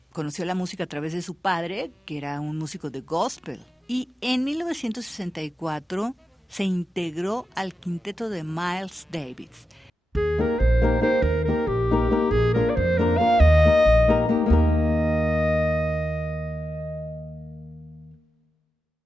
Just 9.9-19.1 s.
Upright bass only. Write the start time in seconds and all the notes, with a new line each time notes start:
10.15 D#2
10.60 A#1
11.22 D#2
11.67 A#1
12.31 A#1
12.77 F2
13.40 D#2
13.86 A#1
14.50 D#2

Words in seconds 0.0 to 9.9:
Conoció la música a través de su padre, que era un músico de gospel. Y en 1964 se integró al quinteto de Miles Davis,